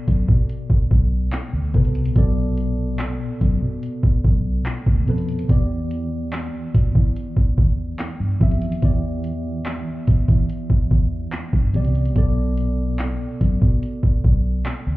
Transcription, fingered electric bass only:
0.08 F#2
0.28 B2
0.91 B1
1.53 D2
1.74 C2
2.16 B1
3.41 F#2
3.62 B2
4.24 B1
4.86 D2
5.08 F2
5.49 E2
6.74 B2
6.95 E3
7.58 E2
8.20 G2
8.41 F2
8.83 E2
10.08 B2
10.28 E3
10.91 E2
11.53 G2
11.74 C2
12.16 B1
13.41 F#2
13.62 B2
14.24 B1
14.87 D2

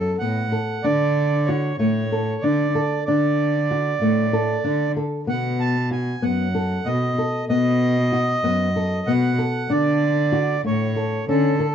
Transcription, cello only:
Already playing: F#2
0.21 A2
0.85 D3
1.81 A2
2.44 D3
3.08 D3
4.03 A2
4.66 D3
5.28 B2
6.24 F#2
6.87 B2
7.50 B2
8.44 F#2
9.08 B2
9.71 D3
10.67 A2
11.29 D3

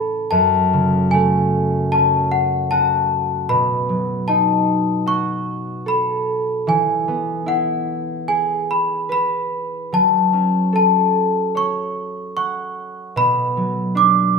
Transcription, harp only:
Already playing: A2 E3 C#4 E4 A4
0.32 F#2
0.73 C#3
1.13 A3
1.93 C#4
2.72 F#4
3.49 B2
3.89 F#3
4.28 D#4
5.06 F#4
5.86 A4
6.67 E3
7.08 B3
7.46 E4
8.28 G#4
9.09 B4
9.92 F#3
10.33 C#4
10.73 A4
11.55 C#5
12.37 F#5
13.16 B2
13.57 F#3
13.95 D4

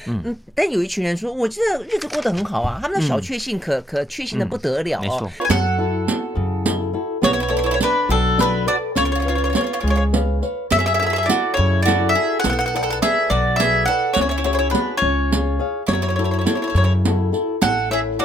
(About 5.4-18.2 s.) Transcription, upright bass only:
5.50 F#2
6.37 F#2
7.23 B1
8.09 B1
8.96 C#2
9.83 C#2
10.72 F#2
11.59 F#2
12.45 B1
13.30 B1
14.17 C#2
15.02 C#2
15.88 F#2
16.75 F#2
17.62 A1

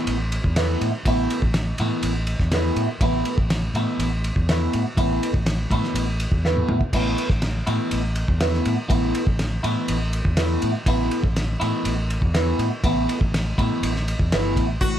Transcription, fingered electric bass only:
0.07 A1
0.44 E2
0.81 A2
1.05 A1
1.42 A1
1.80 A2
2.03 A1
2.39 E2
2.76 A2
3.01 A1
3.38 A1
3.74 A2
3.99 A1
4.36 E2
4.74 A2
4.97 A1
5.33 A1
5.70 A2
5.94 A1
6.32 E2
6.69 A2
6.93 A1
7.30 A1
7.68 A2
7.92 A1
8.29 E2
8.66 A2
8.90 A1
9.27 A1
9.64 A2
9.89 A1
10.25 E2
10.63 A2
10.86 A1
11.23 A1
11.62 A2
11.85 A1
12.21 E2
12.59 A2
12.84 A1
13.21 A1
13.59 A2
13.82 A1
14.19 E2
14.32 G1
14.56 A1
14.81 A1

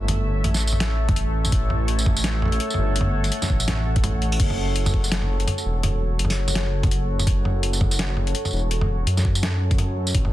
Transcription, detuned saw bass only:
Already playing: G1
0.44 A1
1.52 A1
2.78 G1
3.50 A1
3.85 A1
4.40 F#1
5.65 E1
6.19 F#1
7.27 F#1
8.53 E1
9.07 F#2
9.60 F#2
10.14 A1

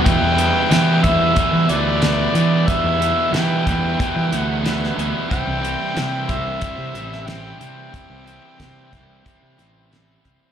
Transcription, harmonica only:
0.05 G5
1.03 E5
1.70 D5
2.67 E5
3.33 G5
4.36 F#5
5.32 G5
6.30 E5
7.27 G5
7.60 G5

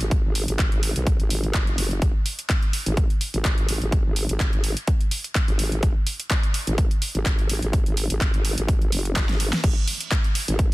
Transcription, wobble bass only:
0.01 G#1
0.24 G#1
0.48 G#1
0.72 G#1
0.96 B1
1.20 G#1
1.54 F#1
2.02 G#1
2.86 G#1
3.34 G#1
3.69 G#1
3.82 G#1
4.05 G#1
4.29 G#1
4.53 G#1
5.48 G#1
5.83 G#1
6.67 G#1
7.15 G#1
7.49 G#1
7.63 G#1
7.86 G#1
8.10 G#1
8.34 G#1
8.58 G#1
8.92 F#1
9.29 G#1
9.64 G#1
10.48 G#1

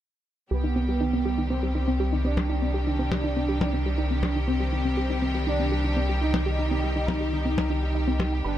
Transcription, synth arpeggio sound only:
0.51 G4
0.64 D#4
0.76 C4
0.89 G4
1.01 D#4
1.13 C4
1.25 G4
1.38 D#4
1.50 C4
1.63 G4
1.75 D#4
1.88 C4
2.00 G4
2.12 D#4
2.25 C4
2.37 G4
2.49 D#4
2.62 C4
2.74 G4
2.87 D#4
2.99 C4
3.12 G4
3.24 D#4
3.36 C4
3.49 G4
3.61 D#4
3.73 C4
3.86 G4
3.98 D#4
4.11 C4
4.23 G4
4.36 D#4
4.48 C4
4.60 G4
4.73 D#4
4.85 C4
4.97 G4
5.10 D#4
5.22 C4
5.35 G4
5.47 D#4
5.60 C4
5.72 G4
5.84 D#4
5.96 C4
6.09 G4
6.21 D#4
6.34 C4
6.46 G4
6.59 D#4
6.71 C4
6.84 G4
6.96 D#4
7.08 C4
7.21 G4
7.33 D#4
7.45 C4
7.58 G4
7.70 D#4
7.83 G5
7.95 D#5
8.07 C4
8.20 G4
8.32 G5
8.44 B5

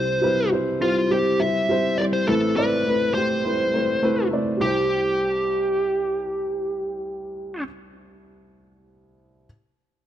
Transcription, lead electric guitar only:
Already playing: C5
0.82 F4
1.11 G4
1.40 E5
1.98 D5
2.13 C5
2.27 A4
2.56 B4
3.14 C5
4.61 G4

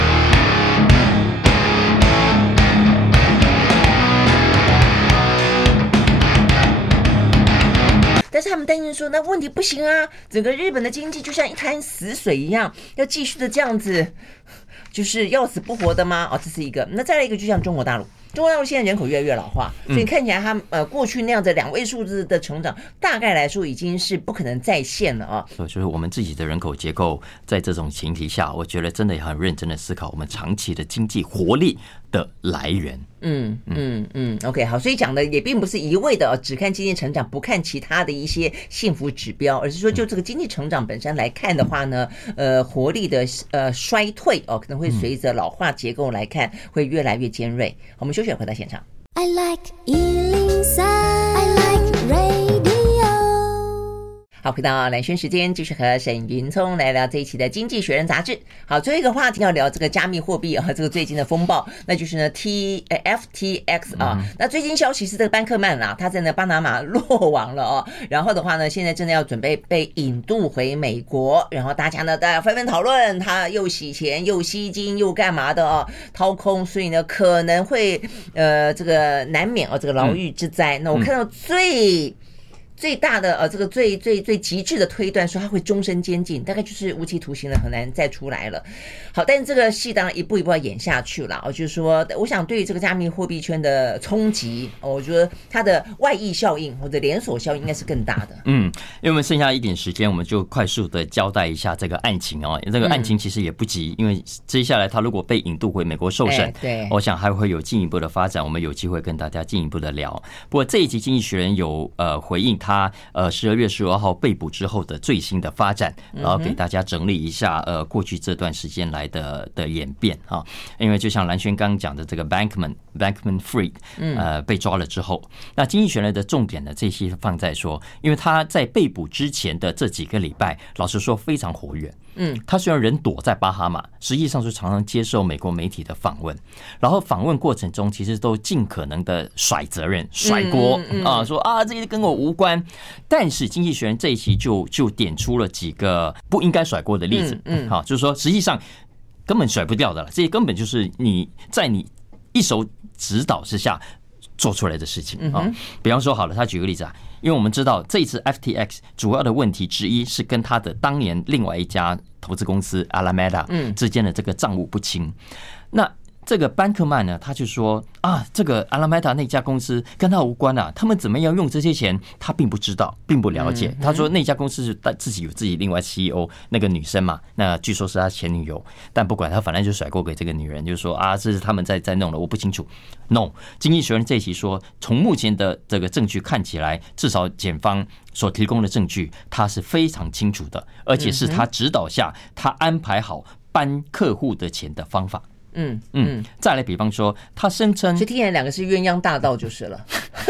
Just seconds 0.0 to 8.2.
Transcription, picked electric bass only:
Already playing: D#1
0.33 C#1
0.76 C#1
0.89 E1
1.04 C#1
1.46 C#1
1.89 C#1
2.02 A1
2.30 C#1
2.58 G#1
2.72 C#1
2.86 C#1
3.14 D#1
3.28 C#1
3.41 F#1
3.56 C#1
3.70 A1
3.84 G#1
3.98 B1
4.25 E1
4.53 C#1
4.67 B1
4.82 C#1
5.10 B1
5.66 C#1
5.80 muted picked electric bass stroke
5.93 C#1
6.07 C#1
6.21 C#1
6.34 C#1
6.49 D#1
6.63 C#1
6.91 C#1
7.05 C#1
7.33 C#1
7.47 C#1
7.60 C#1
7.75 B1
7.89 C#1
8.02 G#1
8.16 C#1

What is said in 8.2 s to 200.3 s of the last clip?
但是他们担心说，那问题不行啊，整个日本的经济就像一滩死水一样，要继续的这样子。就是要死不活的吗？哦，这是一个。那再来一个，就像中国大陆，中国大陆现在人口越来越老化，所以看起来它呃过去那样的两位数字的成长，大概来说已经是不可能再现了啊。所以就是我们自己的人口结构，在这种前提下，我觉得真的也很认真的思考我们长期的经济活力的来源。嗯嗯嗯，OK，好，所以讲的也并不是一味的只看经济成长，不看其他的一些幸福指标，而是说就这个经济成长本身来看的话呢，呃，活力的呃衰退哦，可能会随着老化结构来看会越来越尖锐。我们休息回到现场。I like 103, I like radio 好，回到蓝轩时间，继续和沈云聪来聊这一期的《经济学人》杂志。好，最后一个话题要聊这个加密货币啊这个最近的风暴，那就是呢 T FTX 啊。那最近消息是这个班克曼啊，他在呢巴拿马落网了哦。然后的话呢，现在正在要准备被引渡回美国，然后大家呢，大家纷纷讨论他又洗钱又吸金又干嘛的哦，掏空，所以呢可能会呃这个难免哦这个牢狱之灾。那我看到最。最大的呃，这个最最最极致的推断说他会终身监禁，大概就是无期徒刑了，很难再出来了。好，但是这个戏当然一步一步要演下去了。我就是说，我想对于这个加密货币圈的冲击，我觉得它的外溢效应或者连锁效应应该是更大的。嗯，因为我们剩下一点时间，我们就快速的交代一下这个案情哦。这个案情其实也不急，因为接下来他如果被引渡回美国受审，对，我想还会有进一步的发展，我们有机会跟大家进一步的聊。不过这一集《经济学人》有呃回应。他呃十二月十二号被捕之后的最新的发展，然后给大家整理一下呃过去这段时间来的的演变啊，因为就像蓝轩刚讲的这个 Bankman Bankman Freed 呃被抓了之后，那经济学人的重点呢，这些放在说，因为他在被捕之前的这几个礼拜，老实说非常活跃。嗯，他虽然人躲在巴哈马，实际上是常常接受美国媒体的访问，然后访问过程中其实都尽可能的甩责任、甩锅啊，说啊这些跟我无关。但是经济学人这一期就就点出了几个不应该甩锅的例子，嗯，好，就是说实际上根本甩不掉的了，这些根本就是你在你一手指导之下做出来的事情啊。比方说好了，他举个例子啊。因为我们知道这一次 FTX 主要的问题之一是跟他的当年另外一家投资公司 Alameda 之间的这个账务不清，那。这个班克曼呢，他就说啊，这个阿拉梅达那家公司跟他无关啊，他们怎么样用这些钱，他并不知道，并不了解。他说那家公司是他自己有自己另外 CEO 那个女生嘛，那据说是他前女友，但不管他，反正就甩锅给这个女人，就说啊，这是他们在在弄的，我不清楚。No，经济学人这一期说，从目前的这个证据看起来，至少检方所提供的证据，他是非常清楚的，而且是他指导下，他安排好搬客户的钱的方法。嗯嗯，再来，比方说，他声称，其实听起来两个是鸳鸯大道就是了，